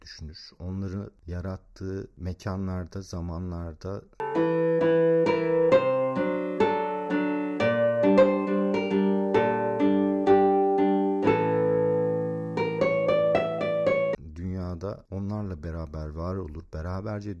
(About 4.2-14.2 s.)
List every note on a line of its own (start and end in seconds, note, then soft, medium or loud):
4.20 4.34 C#3 soft
4.20 5.22 A4 medium
4.35 4.80 E3 soft
4.35 4.80 E4 soft
4.81 5.25 E3 soft
4.81 5.25 E4 soft
5.26 5.68 E3 soft
5.26 5.68 E4 soft
5.26 5.70 A#4 medium
5.72 6.15 C3 medium
5.72 6.57 C5 medium
6.16 6.59 F#3 soft
6.16 6.59 D4 soft
6.60 7.09 F#3 soft
6.60 7.09 D4 soft
6.60 7.55 A4 medium
7.10 7.56 F#3 soft
7.10 7.56 D4 soft
7.60 8.03 A#2 medium
7.60 8.16 D5 medium
8.03 8.46 G3 soft
8.03 8.46 D4 soft
8.18 8.73 C5 medium
8.47 8.89 G3 soft
8.47 8.90 D4 soft
8.74 9.31 A#4 medium
8.90 9.78 G3 soft
8.90 9.78 D4 soft
9.34 9.78 A#2 soft
9.34 10.23 A4 medium
9.79 10.25 G3 soft
9.79 10.26 D4 soft
10.26 10.76 G3 soft
10.26 10.77 D4 soft
10.26 11.24 G4 medium
10.78 11.24 G3 soft
10.78 11.24 D4 soft
11.23 14.15 A2 soft
11.23 14.15 E3 soft
11.23 14.15 C#4 soft
11.27 12.54 A4 medium
12.57 12.81 A#4 medium
12.81 13.08 C#5 medium
13.08 13.34 D5 medium
13.35 13.60 E5 medium
13.61 13.86 D5 medium
13.86 14.13 C#5 medium